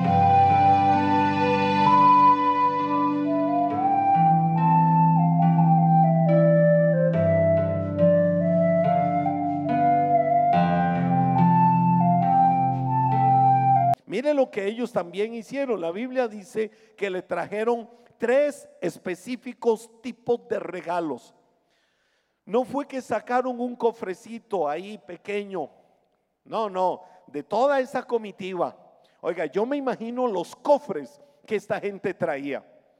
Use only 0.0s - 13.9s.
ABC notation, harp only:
X:1
M:4/4
L:1/8
Q:1/4=70
K:Am
V:1 name="Harp" clef=bass
G,, D, B,2 D,2 D2 | A,, E, C2 E,2 E2 | G,, D, F,2 D,2 B,2 | F,, C, F,2 C,2 A,2 |]